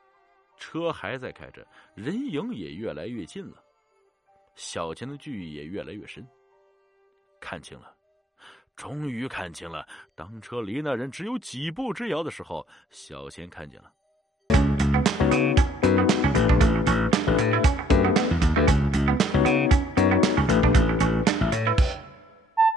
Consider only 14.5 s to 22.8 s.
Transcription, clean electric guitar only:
X:1
M:4/4
L:1/16
Q:"Swing 16ths" 1/4=116
K:Alyd
V:1 name="Clean electric guitar"
C z2 B, z2 B, z C z2 B, z C z =D | A, z C z =D z2 E C z2 B, B, z2 A, | C z2 B, z2 B, z C z2 B, z C z =D | A, z C z =D z2 E z8 |]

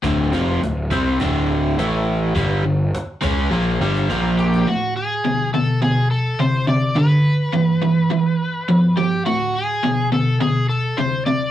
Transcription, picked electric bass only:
X:1
M:4/4
L:1/8
Q:1/4=104
K:G
V:1 name="Picked electric bass" clef=bass
D,,, =F,,, D,,, C,, D,,,2 A,,,2 | G,,, G,,, z ^C,, _B,,, G,,, B,,,2 | z8 | z8 |
z8 |]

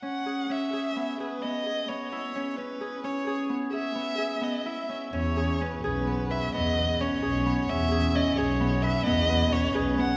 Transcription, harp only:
X:1
M:11/8
L:1/8
Q:1/4=130
K:E
V:1 name="Harp"
C G C G B, G B, G B, E C | C G C G B, G B, G B, E C | C G C G B, B B, B C G B, | C G C G B, B B, B C G B, |]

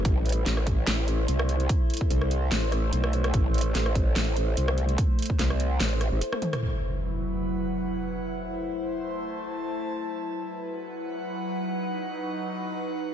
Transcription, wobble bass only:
X:1
M:4/4
L:1/16
Q:"Swing 16ths" 1/4=146
K:Ador
V:1 name="Wobble bass" clef=bass
A,,,4 A,,,4 A,,,4 C,,4 | z4 C,,4 A,,,4 B,,,4 | A,,,4 A,,,4 A,,,4 C,,4 | z4 C,,4 A,,,3 A,,, z4 |
z16 | z16 | z16 | z16 |]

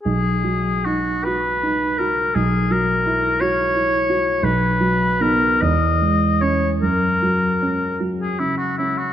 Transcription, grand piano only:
X:1
M:6/8
L:1/8
Q:3/8=51
K:B
V:1 name="Grand piano"
B,,, F, D F D F | B,,, F, E F E F | B,,, F, [B,D] E,, G, C | F,, F, C F, C, C |]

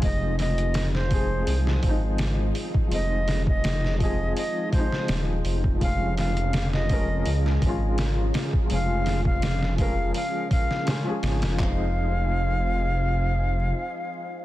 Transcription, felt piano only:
X:1
M:4/4
L:1/16
Q:1/4=83
K:Fm
V:1 name="Felt piano"
[F,A,CE]6 [F,A,CA]4 [F,A,CE]6 | [F,A,CE]6 [F,A,CA]4 [F,A,CE]6 | [F,A,DF]6 [F,A,DB]4 [F,A,DF]6 | [F,A,DF]6 [F,A,DB]4 z2 [F,A,DF] [F,A,DA]3 |
[F,A,CE]16 |]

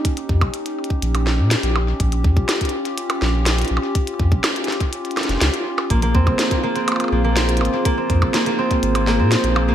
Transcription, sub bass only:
X:1
M:4/4
L:1/16
Q:1/4=123
K:Ebmix
V:1 name="Sub bass" clef=bass
z2 F,, B,,, z4 B,,,3 B,, z B,,,2 z | B,,,2 F,, B,,, z6 B,,,3 z B,,, z | z2 F,, B,,, z6 z F,,, D,, z3 | B,,,2 F,, B,,, z6 B,,,4 A,,, z |
z2 F,, B,,, z4 A,,,3 B,, z B,,,2 z |]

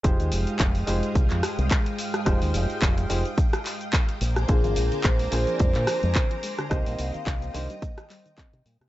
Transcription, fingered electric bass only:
X:1
M:4/4
L:1/16
Q:"Swing 16ths" 1/4=108
K:Fdor
V:1 name="Fingered electric bass" clef=bass
F,,, E,, F,,, z F,,,2 F,,, z C,, F,, z C,, z4 | F,,, E,, F,,, z F,,,2 F,,, z6 z B,,,2 | B,,, A,,, B,,, z B,,,2 B,,, z F,, B,, z F,, z4 | C,, B,,, C,, z C,,2 C,, z6 C, B,, C, |]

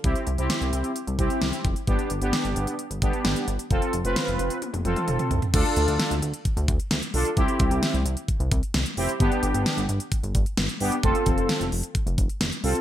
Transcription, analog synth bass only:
X:1
M:4/4
L:1/16
Q:1/4=131
K:Ddor
V:1 name="Analog synth bass" clef=bass
C,, z C,, C,, z C,, C,, z2 C,, C,, z C,, z F,,, z | G,,, z G,,, G,,, z G,,, G,,, z2 G,,, G,,, z G,,, z G,,, z | F,,, z F,,, F,,, z F,,, F,,, z2 F,,, F,,, z F,,, z C,, z | D,, z D,, D,, z D,, D,, z2 D,, D,, z D,, z B,,, z |
C,, z C,, C,, z C,, C,, z2 C,, C,, z C,, z F,,, z | G,,, z G,,, G,,, z G,,, G,,, z2 G,,, G,,, z G,,, z G,,, z | F,,, z F,,, F,,, z F,,, F,,, z2 F,,, F,,, z F,,, z C,, z |]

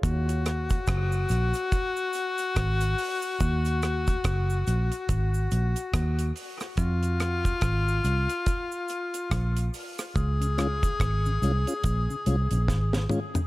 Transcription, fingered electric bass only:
X:1
M:4/4
L:1/16
Q:"Swing 16ths" 1/4=71
K:Ebdor
V:1 name="Fingered electric bass" clef=bass
E,,4 G,,,2 B,,, z4 z A,,,2 z2 | E,,4 G,,,2 B,,, z A,,,2 B,,, z E,,2 z2 | F,,4 A,,,2 C,, z4 z B,,,2 z2 | D,,4 A,,,2 C,, z B,,, z C,, B,,, A,,,2 z2 |]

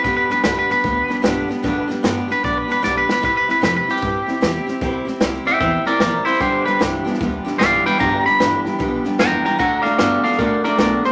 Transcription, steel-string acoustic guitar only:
X:1
M:4/4
L:1/8
Q:"Swing" 1/4=151
K:G
V:1 name="Steel-string acoustic guitar"
[G,,D,G,B,DG] [G,B,DG] [G,,D,G,B,DG] [G,B,DG] [G,B,DG] [G,B,DG] [G,,D,G,B,DG] [G,B,DG] | [G,,D,G,B,DG] [G,B,DG] [G,,D,G,B,DG] [G,B,DG] [G,B,DG] [G,B,DG] [G,,D,G,B,DG] [G,B,DG] | [C,G,CEG] [CEG] [C,G,CEG] [CEG] [G,CEG] [CEG] [C,G,CEG] [CEG] | [C,G,CEG] [CEG] [C,G,CEG] [CEG] [G,CEG] [CEG] [C,G,CEG] [CEG] |
[G,,D,G,B,DG] [G,B,DG] [G,,D,G,B,DG] [G,B,DG] [G,B,DG] [G,B,DG] [G,,D,G,B,DG] [G,B,DG] | [G,,D,G,B,DG] [G,B,DG] [G,,D,G,B,DG] [G,B,DG] [G,B,DG] [G,B,DG] [G,,D,G,B,DG] [G,B,DG] | [D,A,DFA] [DFA] [D,A,DFA] [DFA] [A,DFA] [DFA] [D,A,DFA] [DFA] |]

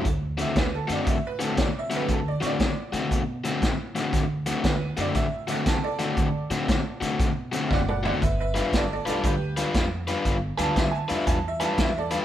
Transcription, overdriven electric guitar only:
X:1
M:4/4
L:1/8
Q:"Swing" 1/4=118
K:Dmix
V:1 name="Overdriven electric guitar"
z [D,A,CF] z [D,A,CF] z [D,A,CF] z [D,A,CF] | z [D,A,CF] z [D,A,CF] z [D,A,CF] z [D,A,CF] | z [D,A,CF] z [D,A,CF] z [D,A,CF] z [D,A,CF] | z [D,A,CF] z [D,A,CF] z [D,A,CF] z [D,A,CF] |
z [G,D=FB] z [G,DFB] z [G,DFB] z [G,DFB] | z [G,D=FB] z [G,DFB] z [G,DFB] z [G,DFB] |]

